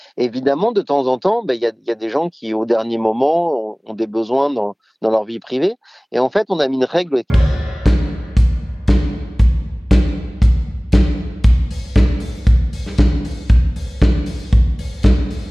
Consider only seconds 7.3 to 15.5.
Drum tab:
CC |x---------------|----------------|----------------|----------------|
HH |----x---x---x---|x---x---x---x---|x-o-x-o-x-o-x-o-|x-o-x-o-x-o-x-o-|
SD |----o-------o---|----o-------o---|----o------oo---|----o-------o---|
BD |o---o---o---o---|o---o---o---o---|o---o---o---o---|o---o---o---o---|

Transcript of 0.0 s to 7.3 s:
Évidemment, de temps en temps, ben, il y, a, des gens qui, au dernier moment, ont, des besoins dans, leur vie privée. Et en fait, on a mis une règle